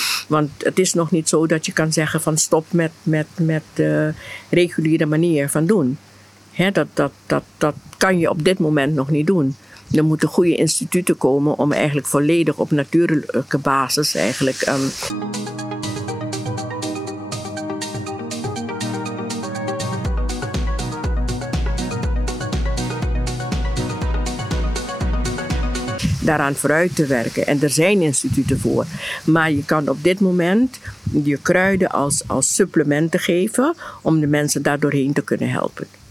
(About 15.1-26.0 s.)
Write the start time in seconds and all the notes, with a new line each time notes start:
Already playing: G#2 B2 D#3 G#3 D#4
15.22 G#3 G#4
15.34 G#3 B4, open hi-hat, shaker
15.46 D#4 G#4, shaker
15.59 G#5, shaker
15.71 G#4
15.83 A#2 G3 D#4 B5, mid tom, open hi-hat, shaker
15.96 G#4, mid tom, shaker
16.08 A#2 G3 G4 A#4, shaker
16.21 D#4 D#5
16.33 D#4 G4, open hi-hat, shaker
16.46 B4 G5, mid tom, shaker
16.58 D#4 G4, shaker
16.70 B4 A#5
16.82 A#2 G3 D#4 G4, open hi-hat, shaker
16.95 G4 D#6, shaker
17.07 D#4 G4, shaker
17.20 D#4
17.32 D#4 D#5, mid tom, open hi-hat, shaker
17.45 D#4 G4, shaker
17.57 G5, shaker
17.70 G4
17.82 A#5, open hi-hat, shaker
17.94 G4, mid tom, shaker
18.06 G4 D#6, shaker
18.19 A#3 G4
18.31 A#3 D#5, open hi-hat, shaker
18.44 G4 G#4, mid tom, shaker
18.56 A#3 G5, shaker
18.69 G4 A#4
18.81 A#2 G3 A#3 D#4 A#5, open hi-hat, shaker
18.94 G4 A#4, shaker
19.06 A#3 D#6, shaker
19.18 A#3 G4
19.30 A#3 A#4, open hi-hat, shaker
19.43 G4 C#5, shaker
19.55 G5, shaker
19.68 G4, shaker
19.80 B2 F#3 D#4 A#5, mid tom, open hi-hat, shaker
19.93 G4, mid tom, shaker
20.05 B2 F#3 F#4 B4, kick, riser, shaker
20.17 B3 D#5, cross-stick
20.29 B3 F#4, open hi-hat, shaker
20.42 C#5 F#5, cross-stick, mid tom, shaker
20.54 B3 F#4, kick, snare, shaker
20.67 C#5 B5
20.79 B2 F#3 B3 D#4 F#4, cross-stick, open hi-hat, shaker
20.92 A#4 D#6, shaker
21.04 F#4 B4, kick, cross-stick, shaker
21.17 B3 D#5
21.29 B3 F#4, mid tom, open hi-hat, shaker
21.41 C#5 F#5, cross-stick, shaker
21.53 B3 F#4, kick, snare, shaker
21.66 C#5 B5, cross-stick
21.78 B2 F#3 B3 D#4 F#4, open hi-hat, shaker
21.91 A#4 D#6, mid tom, shaker
22.03 G#3 F#4 B4, kick, cross-stick, shaker
22.16 B3 D#5
22.28 B3 F#4, cross-stick, open hi-hat, shaker
22.41 C#5 F#5, mid tom, shaker
22.53 B3 F#4, kick, snare, shaker
22.65 C#5 B5, cross-stick
22.77 B2 F#3 B3 D#4 F#4, open hi-hat, shaker
22.90 A#4 D#6, cross-stick, shaker
23.02 F#4 B4, kick, shaker
23.15 B3 D#5
23.27 F#4, cross-stick, open hi-hat, shaker
23.39 C#5 F#5, shaker
23.52 B3 F#4, kick, cross-stick, snare, shaker
23.64 C#5 B5
23.77 B2 F#3 B3 D#4 F#4, mid tom, open hi-hat, shaker
23.89 A#4 D#6, cross-stick, mid tom, shaker
24.01 B2 C#3 E3 F#3 D#4 E4 F#4 A4 B4, kick, shaker
24.14 B3 D#5, cross-stick
24.26 B3 F#4, open hi-hat, shaker
24.39 C#5 F#5, mid tom, shaker
24.51 B2 F#3 D#4 F#4 B4, kick, cross-stick, snare, shaker
24.63 B3 D#5
24.75 B3 F#4, cross-stick, open hi-hat, shaker
24.88 C#5 F#5, shaker
25.00 B2 F#3 D#4 F#4 B4, kick, shaker
25.13 B3 D#5, cross-stick
25.25 B3 F#4, mid tom, open hi-hat, shaker
25.38 C#5 F#5, cross-stick, shaker
25.50 B2 F#3 D#4 F#4 B4, kick, snare, shaker
25.63 B3 D#5
25.75 B3 F#4, cross-stick, open hi-hat, shaker
25.88 C#5 F#5, mid tom, shaker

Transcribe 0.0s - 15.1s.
Want het is nog niet zo dat je kan zeggen van stop met, met, met de reguliere manier van doen. Hè, dat, dat, dat, dat kan je op dit moment nog niet doen. Er moeten goede instituten komen om eigenlijk volledig op natuurlijke basis eigenlijk um,